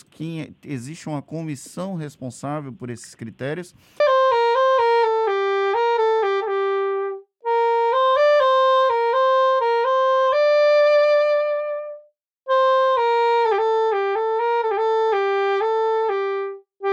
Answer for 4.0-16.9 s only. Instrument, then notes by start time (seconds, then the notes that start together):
soprano saxophone
4.07 C5
4.32 A#4
4.55 C5
4.79 A#4
5.04 A4
5.27 G4
5.74 A#4
5.98 A4
6.23 G4
6.42 A4
6.47 G4
7.45 A#4
7.93 C5
8.17 D5
8.40 C5
8.89 A#4
9.13 C5
9.61 A#4
9.85 C5
10.33 D5
12.49 C5
12.97 A#4
13.46 A4
13.52 G4
13.58 A4
13.93 G4
14.16 A4
14.40 A#4
14.63 A4
14.71 G4
14.78 A4
15.13 G4
15.61 A4
16.09 G4
16.83 G4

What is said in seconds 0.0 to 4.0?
Quem existe uma comissão responsável por esses critérios?